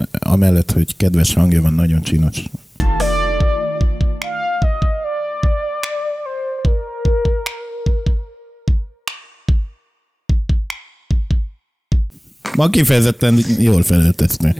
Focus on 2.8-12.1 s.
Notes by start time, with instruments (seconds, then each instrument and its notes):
Already playing: ambient pad D#3 A3 F4, grand piano F3 C4 D#4 G4 A4, soft synth lead A5
2.80 808-style bass F1, kick, closed hi-hat
3.00 soft synth lead D5, cross-stick, open hi-hat
3.40 kick
3.81 kick
4.01 kick
4.22 soft synth lead F5, finger snap
4.62 soft synth lead D#5, kick
4.82 kick
5.04 soft synth lead D5
5.43 kick
5.83 finger snap
6.25 soft synth lead C5
6.59 soft synth lead C5
6.65 soft synth lead A#4, kick
7.05 kick
7.25 kick
7.46 finger snap
7.86 kick
8.06 kick
8.68 kick
9.08 finger snap
9.49 kick
10.29 kick
10.49 kick
10.70 finger snap
11.11 kick
11.31 kick
11.92 kick